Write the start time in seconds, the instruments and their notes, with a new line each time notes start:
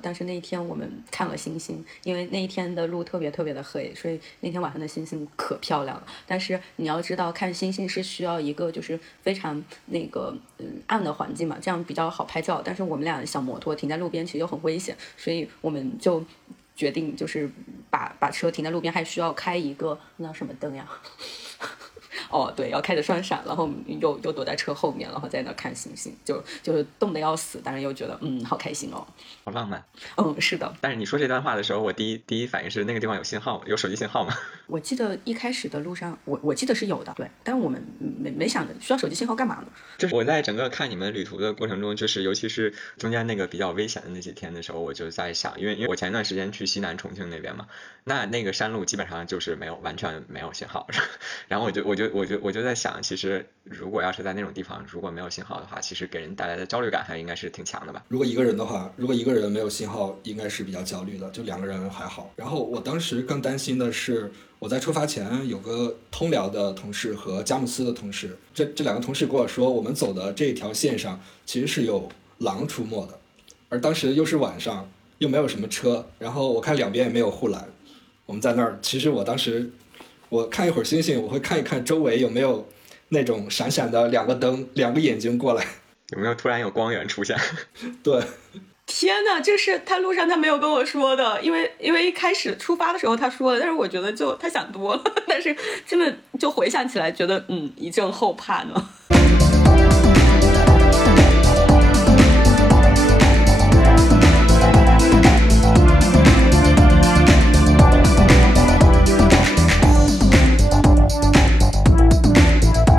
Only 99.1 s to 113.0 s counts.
Already playing: string machine F3 A3 D4 C5 D5, analog polysynth D4 F4
99.14 fingered electric bass D2, kick, snare, clap, closed hi-hat, tambourine
99.27 closed hi-hat, tambourine
99.40 fingered electric bass D2, open hi-hat, tambourine
99.53 fingered electric bass D2, closed hi-hat, tambourine
99.65 fingered electric bass E1, string machine G3 E4 B4, analog polysynth E4 G4, kick, closed hi-hat, tambourine
99.78 fingered electric bass E1, closed hi-hat, tambourine
99.91 kick, open hi-hat, tambourine
100.03 fingered electric bass E1, analog polysynth G3 E4, closed hi-hat, high tom, tambourine
100.16 fingered electric bass B1, kick, snare, clap, closed hi-hat, tambourine
100.29 closed hi-hat, high tom, tambourine
100.42 fingered electric bass E1, analog polysynth E4 G4, open hi-hat, tambourine
100.54 fingered electric bass E1, closed hi-hat, tambourine
100.67 fingered electric bass E1, analog polysynth E4 G4, kick, closed hi-hat, tambourine
100.80 fingered electric bass E1, closed hi-hat, tambourine
100.92 analog polysynth E4 A4, open hi-hat, tambourine
101.05 fingered electric bass E1, closed hi-hat, high tom, tambourine
101.18 fingered electric bass E1, kick, snare, clap, closed hi-hat, tambourine
101.31 closed hi-hat, tambourine
101.43 fingered electric bass E1, open hi-hat, tambourine
101.56 fingered electric bass E1, closed hi-hat, tambourine
101.69 fingered electric bass G1, string machine A3 A4, analog polysynth B3 D4, kick, closed hi-hat, tambourine
101.81 fingered electric bass G1, closed hi-hat, tambourine
101.94 open hi-hat, high tom, tambourine
102.07 fingered electric bass G1, analog polysynth A3 C4, closed hi-hat, high tom, tambourine
102.19 fingered electric bass D2, kick, snare, clap, closed hi-hat, tambourine
102.32 closed hi-hat, tambourine
102.45 fingered electric bass G1, analog polysynth B3 D4, open hi-hat, tambourine
102.58 fingered electric bass G1, closed hi-hat, tambourine
102.70 fingered electric bass G1, analog polysynth B3 D4, kick, closed hi-hat, tambourine
102.83 fingered electric bass G1, closed hi-hat, tambourine
102.96 analog polysynth B3 D4, open hi-hat, tambourine
103.09 fingered electric bass G1, closed hi-hat, tambourine
103.21 fingered electric bass G1, kick, snare, clap, closed hi-hat, tambourine
103.34 closed hi-hat, tambourine
103.47 fingered electric bass G1, open hi-hat, tambourine
103.59 fingered electric bass G1, closed hi-hat, tambourine
103.72 fingered electric bass A1, analog polysynth C4 E4, string machine E4 B4 E5, kick, closed hi-hat, tambourine
103.85 fingered electric bass A1, closed hi-hat, tambourine
103.97 kick, open hi-hat, tambourine
104.10 fingered electric bass A1, analog polysynth B3 D4, closed hi-hat, high tom, tambourine
104.23 fingered electric bass E2, kick, snare, clap, closed hi-hat, tambourine
104.36 closed hi-hat, tambourine
104.48 fingered electric bass A1, analog polysynth C4 E4, open hi-hat, tambourine
104.61 fingered electric bass A1, closed hi-hat, tambourine
104.74 fingered electric bass A1, analog polysynth C4 E4, kick, closed hi-hat, tambourine
104.86 fingered electric bass A1, closed hi-hat, tambourine
104.99 analog polysynth C4 E4, open hi-hat, tambourine
105.12 fingered electric bass A1, closed hi-hat, high tom, tambourine
105.25 fingered electric bass A1, kick, snare, clap, closed hi-hat, tambourine
105.37 closed hi-hat, tambourine
105.50 fingered electric bass A1, open hi-hat, tambourine
105.63 fingered electric bass A1, closed hi-hat, tambourine
105.75 fingered electric bass D2, string machine F3 D4 C5 D5, analog polysynth D4 F4, kick, closed hi-hat, tambourine
105.88 fingered electric bass D2, closed hi-hat, tambourine
106.01 open hi-hat, high tom, tambourine
106.13 fingered electric bass D2, analog polysynth C4 E4, closed hi-hat, high tom, tambourine
106.26 fingered electric bass A1, kick, snare, clap, closed hi-hat, tambourine
106.39 closed hi-hat, tambourine
106.52 fingered electric bass D2, analog polysynth D4 F4, open hi-hat, tambourine
106.64 fingered electric bass D2, closed hi-hat, tambourine
106.77 fingered electric bass D2, analog polysynth D4 F4, kick, closed hi-hat, tambourine
106.90 fingered electric bass D2, closed hi-hat, tambourine
107.03 analog polysynth D4 F4, open hi-hat, tambourine
107.15 fingered electric bass D2, closed hi-hat, tambourine
107.28 fingered electric bass D2, kick, snare, clap, closed hi-hat, tambourine
107.41 closed hi-hat, tambourine
107.54 fingered electric bass D2, open hi-hat, tambourine
107.66 fingered electric bass D2, closed hi-hat, tambourine
107.79 fingered electric bass E1, string machine G3 E4 B4, analog polysynth B3 D4, kick, closed hi-hat, tambourine
107.92 fingered electric bass E1, closed hi-hat, tambourine
108.04 kick, open hi-hat, high tom, tambourine
108.17 fingered electric bass E1, analog polysynth G3 B3, closed hi-hat, high tom, tambourine
108.30 fingered electric bass B1, kick, snare, clap, closed hi-hat, tambourine
108.43 closed hi-hat, high tom, tambourine
108.55 fingered electric bass E1, analog polysynth B3 D4, open hi-hat, tambourine
108.68 fingered electric bass E1, closed hi-hat, tambourine
108.81 fingered electric bass E1, analog polysynth G3 E4, kick, closed hi-hat, tambourine
108.93 fingered electric bass E1, closed hi-hat, tambourine
109.06 analog polysynth E4 G4, open hi-hat, tambourine
109.19 fingered electric bass E1, closed hi-hat, high tom, tambourine
109.31 fingered electric bass E1, snare, clap, closed hi-hat, tambourine
109.44 clap, closed hi-hat, tambourine
109.57 fingered electric bass E2, open hi-hat, tambourine
109.69 fingered electric bass E1, clap, tambourine
109.82 fingered electric bass G1, analog polysynth D4, kick, closed hi-hat, crash, tambourine
109.95 fingered electric bass G1, closed hi-hat
110.08 closed hi-hat, high tom, tambourine
110.20 fingered electric bass G1, analog polysynth C4, closed hi-hat, high tom, tambourine
110.33 fingered electric bass D2, kick, snare, clap, closed hi-hat, tambourine
110.46 closed hi-hat
110.58 fingered electric bass G1, analog polysynth D4, closed hi-hat, tambourine
110.71 fingered electric bass G1, closed hi-hat, tambourine
110.84 fingered electric bass G1, analog polysynth D4, kick, closed hi-hat, tambourine
110.97 fingered electric bass G1, closed hi-hat
111.09 analog polysynth D4, tambourine
111.22 fingered electric bass G1, closed hi-hat, tambourine
111.35 fingered electric bass G1, kick, snare, clap, closed hi-hat, tambourine
111.48 closed hi-hat
111.60 fingered electric bass G1, closed hi-hat, tambourine
111.73 fingered electric bass G1, closed hi-hat, tambourine
111.85 fingered electric bass A1, analog polysynth E4, kick, closed hi-hat, tambourine
111.98 fingered electric bass A1, closed hi-hat
112.11 kick, closed hi-hat, tambourine
112.24 fingered electric bass A1, analog polysynth D4, closed hi-hat, high tom, tambourine
112.36 fingered electric bass E2, kick, snare, clap, closed hi-hat, tambourine
112.49 closed hi-hat
112.62 fingered electric bass A1, analog polysynth E4, closed hi-hat, tambourine
112.74 fingered electric bass A1, closed hi-hat, tambourine
112.87 fingered electric bass A1, analog polysynth E4, kick, closed hi-hat, tambourine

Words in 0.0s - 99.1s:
但是那一天我们看了星星，因为那一天的路特别特别的黑，所以那天晚上的星星可漂亮了。但是你要知道，看星星是需要一个就是非常那个嗯暗的环境嘛，这样比较好拍照。但是我们俩小摩托停在路边其实又很危险，所以我们就决定就是把把车停在路边，还需要开一个那什么灯呀？哦，对，要开着双闪，然后又又躲在车后面，然后在那看星星，就就是冻得要死，但是又觉得嗯，好开心哦，好浪漫。嗯，是的。但是你说这段话的时候，我第一第一反应是那个地方有信号，有手机信号吗？我记得一开始的路上，我我记得是有的，对。但我们没没想着需要手机信号干嘛呢？就是我在整个看你们旅途的过程中，就是尤其是中间那个比较危险的那几天的时候，我就在想，因为因为我前一段时间去西南重庆那边嘛，那那个山路基本上就是没有完全没有信号，然后我就我就我就我就在想。其实，如果要是在那种地方，如果没有信号的话，其实给人带来的焦虑感还应该是挺强的吧。如果一个人的话，如果一个人没有信号，应该是比较焦虑的。就两个人还好。然后我当时更担心的是，我在出发前有个通辽的同事和佳木斯的同事，这这两个同事跟我说，我们走的这条线上其实是有狼出没的，而当时又是晚上，又没有什么车，然后我看两边也没有护栏，我们在那儿，其实我当时我看一会儿星星，我会看一看周围有没有。那种闪闪的两个灯，两个眼睛过来，有没有突然有光源出现？对，天呐，这是他路上他没有跟我说的，因为因为一开始出发的时候他说了，但是我觉得就他想多了， 但是真的就回想起来，觉得嗯一阵后怕呢。